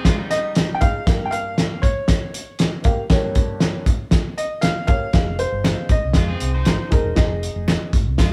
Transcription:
0.05 clean electric guitar G#3 F4, kick, snare, closed hi-hat
0.18 clean electric guitar G3 D#4
0.30 grand piano D#5, snare, closed hi-hat
0.55 snare, closed hi-hat
0.74 grand piano G5
0.81 upright piano D#4 G#4 F5, grand piano F5, kick, closed hi-hat
1.06 upright piano G2 A#3 G4 F5, kick, snare, closed hi-hat
1.25 grand piano G5
1.31 grand piano F5, closed hi-hat
1.58 snare, closed hi-hat
1.82 grand piano C#5, kick, closed hi-hat
2.08 kick, snare, closed hi-hat
2.34 closed hi-hat
2.59 snare, closed hi-hat
2.83 upright piano A#3 G4 F5, kick, closed hi-hat
3.10 upright piano G2 A#3 G4 C#5, kick, snare, closed hi-hat
3.35 kick, closed hi-hat
3.60 snare, closed hi-hat
3.86 kick, closed hi-hat
4.11 kick, snare, closed hi-hat
4.38 grand piano D#5, closed hi-hat
4.61 grand piano F5, snare, closed hi-hat
4.87 upright piano A#3 G4 C#5, grand piano F5, kick, closed hi-hat
5.13 fingered electric bass F1, upright piano D#4 G#4 F5, kick, snare, closed hi-hat
5.39 grand piano C5, closed hi-hat
5.52 fingered electric bass G1
5.64 finger snap, snare, closed hi-hat
5.89 fingered electric bass G#1, grand piano D#5, kick, closed hi-hat
6.04 fingered electric bass C2
6.13 fingered electric bass F2, clean electric guitar G#3 F4, kick, snare, closed hi-hat
6.29 clean electric guitar C4 G#4
6.40 fingered electric bass C2, closed hi-hat
6.54 clean electric guitar D#4 C5
6.65 fingered electric bass G#1, finger snap, snare, closed hi-hat
6.90 fingered electric bass D#1, upright piano D#4 G#4 A#4, kick, closed hi-hat
7.05 fingered electric bass E1
7.15 fingered electric bass F1, upright piano D#4 G4 D#5, kick, snare, closed hi-hat
7.23 upright piano G#4
7.43 closed hi-hat
7.56 fingered electric bass F1
7.68 finger snap, snare, closed hi-hat
7.93 fingered electric bass G#1, kick, closed hi-hat
8.06 fingered electric bass C2
8.18 fingered electric bass F2, clean electric guitar G#3 F4, kick, snare, closed hi-hat

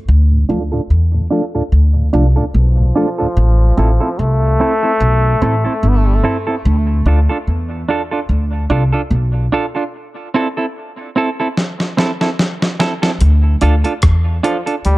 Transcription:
0.08 upright bass D2
0.32 tonewheel organ D2 A2
0.49 upright bass D2, tonewheel organ F3 A3 D4, clean electric guitar D4 F4 A4
0.72 tonewheel organ D2 A2, clean electric guitar D4 F4 A4
0.90 upright bass E2
1.14 tonewheel organ D2 A2
1.30 tonewheel organ F3 A3 D4, clean electric guitar D4 F4 A4
1.55 tonewheel organ D2 A2, clean electric guitar D4 F4 A4
1.72 upright bass D2
1.96 tonewheel organ D2 A2
2.13 upright bass C2, tonewheel organ F3 A3 D4, clean electric guitar D4 F4 A4
2.36 tonewheel organ D2 A2, clean electric guitar D4 F4 A4
2.54 upright bass B1, trombone F3
2.78 tonewheel organ D2 A2
2.96 tonewheel organ F3 A3 D4, clean electric guitar D4 F4 A4
3.18 tonewheel organ D2 A2, clean electric guitar D4 F4 A4
3.37 upright bass A1
3.77 upright bass A1, clean electric guitar C4 E4 A4
4.00 clean electric guitar C4 E4 A4
4.19 upright bass C2, trombone A3
4.60 clean electric guitar C4 E4 A4
4.83 clean electric guitar C4 E4 A4
5.00 upright bass B1
5.42 upright bass A1, clean electric guitar C4 E4 A4
5.65 clean electric guitar C4 E4 A4
5.83 upright bass G1
5.89 trombone B3
5.98 trombone A3
6.07 trombone G3
6.16 trombone A3
6.24 clean electric guitar C4 E4 A4
6.47 clean electric guitar C4 E4 A4
6.65 upright bass D2
7.06 upright bass D2, clean electric guitar D4 F4 A4
7.29 clean electric guitar D4 F4 A4
7.47 upright bass E2
7.89 clean electric guitar D4 F4 A4
8.11 clean electric guitar D4 F4 A4
8.29 upright bass D2
8.70 upright bass C2, clean electric guitar D4 F4 A4
8.93 clean electric guitar D4 F4 A4
9.11 upright bass B1
9.52 clean electric guitar D4 F4 A4
9.75 clean electric guitar D4 F4 A4
10.34 clean electric guitar C4 E4 A4
10.57 clean electric guitar C4 E4 A4
11.16 clean electric guitar C4 E4 A4
11.40 clean electric guitar C4 E4 A4
11.57 snare
11.80 snare
11.97 clean electric guitar C4 E4 A4, snare
12.21 clean electric guitar C4 E4 A4, snare
12.39 snare
12.62 snare
12.80 clean electric guitar C4 E4 A4, snare
13.02 clean electric guitar C4 E4 A4, snare
13.21 upright bass D2, closed hi-hat
13.61 upright bass D2, clean electric guitar D4 F4 A4, closed hi-hat
13.84 clean electric guitar D4 F4 A4, closed hi-hat
14.02 upright bass E2, kick, cross-stick, closed hi-hat
14.43 trombone F3, clean electric guitar D4 F4 A4, closed hi-hat
14.66 clean electric guitar D4 F4 A4, closed hi-hat
14.85 upright bass D2, trombone G3, closed hi-hat

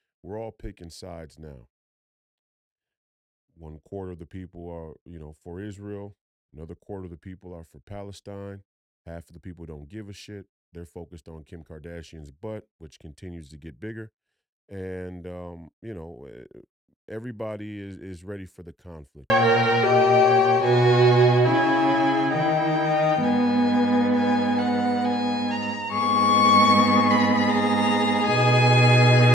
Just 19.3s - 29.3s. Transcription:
Already playing: cello A#2, violin A#4 G5, viola C#5
19.42 viola A#4
19.83 viola G4, violin D#5 G5
20.24 violin C#5
20.63 cello B2, viola F#4, violin B4 G#5
21.04 violin D#5
21.44 cello C#3, viola E4, violin C#5 G#5
21.87 violin G#4
22.31 cello D#3, viola D#4, violin G4 G5
22.40 viola E4
22.49 viola D#4
22.57 viola E4
22.67 viola D#4
22.75 viola E4, violin A#4
22.84 viola D#4
23.22 viola B3, violin B4 G#5
23.26 cello G#2
24.14 violin G#5
24.58 violin F#5
25.05 violin G#5
25.51 violin A#5
25.92 cello G#2, viola B3, violin G#4 C#6
27.11 violin B5
27.50 violin A#5
28.25 cello B2, viola D#4, violin G#5

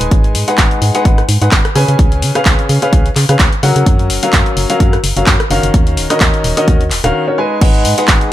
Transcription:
Already playing: upright piano G#3 D#4 G#4 B4 G#5
0.01 fm bass D#1, closed hi-hat
0.11 fm bass G#1, kick, closed hi-hat
0.24 closed hi-hat
0.35 fm bass G#2, open hi-hat
0.48 upright piano G#3 D#4 G#4 B4 F#5, closed hi-hat
0.58 fm bass G#1, kick, clap, closed hi-hat
0.71 closed hi-hat
0.82 fm bass G#2, open hi-hat
0.95 upright piano G#3 D#4 G#4 B4 F#5, closed hi-hat
1.05 fm bass G#1, upright piano D#4 G#4 B4 F#5, kick, closed hi-hat
1.18 cross-stick, closed hi-hat
1.29 fm bass G#2, open hi-hat
1.42 fm bass G#2, upright piano G#3 D#4 G#4 B4 F#5, closed hi-hat
1.51 fm bass G#1, kick, clap, closed hi-hat
1.65 cross-stick, closed hi-hat
1.75 upright piano C#3 C#4 G#4 B4 G#5, fm bass C#3, open hi-hat
1.88 fm bass C#3, closed hi-hat
1.99 fm bass C#2, kick, closed hi-hat
2.12 closed hi-hat
2.22 fm bass C#3, open hi-hat
2.35 upright piano C#3 C#4 G#4 B4 F5, cross-stick, closed hi-hat
2.45 fm bass C#2, kick, clap, closed hi-hat
2.59 closed hi-hat
2.69 fm bass C#3, open hi-hat
2.82 upright piano C#3 C#4 G#4 B4 F5, closed hi-hat
2.93 fm bass C#2, upright piano C#3 C#4 G#4 B4 F5, kick, closed hi-hat
3.06 closed hi-hat
3.16 fm bass C#3, clap, open hi-hat
3.29 upright piano C#3 C#4 G#4 B4 F5, fm bass C#3, cross-stick, closed hi-hat
3.39 fm bass C#2, kick, clap, closed hi-hat
3.53 closed hi-hat
3.63 fm bass C#3, upright piano F#3 C#4 F#4 A#4 F#5, open hi-hat
3.76 fm bass C#3, closed hi-hat
3.86 fm bass F#2, kick, closed hi-hat
3.99 closed hi-hat
4.10 fm bass F#1, open hi-hat
4.23 upright piano F#3 C#4 F#4 A#4 F5, closed hi-hat
4.33 fm bass F#2, kick, clap, closed hi-hat
4.46 closed hi-hat
4.57 fm bass F#1, open hi-hat
4.70 upright piano F#3 C#4 F#4 A#4 F5, closed hi-hat
4.80 fm bass F#2, upright piano F#3 C#4 A#4, kick, closed hi-hat
4.93 cross-stick, closed hi-hat
5.04 fm bass F#1, open hi-hat
5.17 fm bass F#1, upright piano F#3 C#4 F#4 A#4 F5, closed hi-hat
5.27 fm bass F#2, kick, clap, closed hi-hat
5.40 cross-stick, closed hi-hat
5.50 fm bass F#1, upright piano D#3 C#4 F#4 A#4 F5, open hi-hat
5.63 fm bass F#1, closed hi-hat
5.74 fm bass D#2, kick, closed hi-hat
5.87 closed hi-hat
5.97 fm bass D#1, open hi-hat
6.10 upright piano D#3 C#4 F#4 A#4 D#5, cross-stick, closed hi-hat
6.20 fm bass D#2, kick, clap, closed hi-hat
6.34 closed hi-hat
6.44 fm bass D#1, open hi-hat
6.57 upright piano D#3 C#4 F#4 A#4 D#5, closed hi-hat
6.68 fm bass D#2, upright piano D#3 C#4 F#4, kick, closed hi-hat
6.81 closed hi-hat
6.91 fm bass D#1, clap, open hi-hat
7.04 fm bass D#1, upright piano D#3 C#4 F#4 A#4 F5, cross-stick, closed hi-hat
7.27 upright piano D#3 C#4 F#4 A#4 C#5
7.38 upright piano G#3 D#4 G#4 B4 G#5
7.61 fm bass G#1, upright piano G#3 D#4 G#4 B4 F#5, kick, closed hi-hat, crash
7.74 closed hi-hat
7.85 fm bass G#2, open hi-hat
7.98 upright piano G#3 D#4 G#4 B4 F#5, closed hi-hat
8.08 fm bass G#1, kick, clap, closed hi-hat
8.21 closed hi-hat

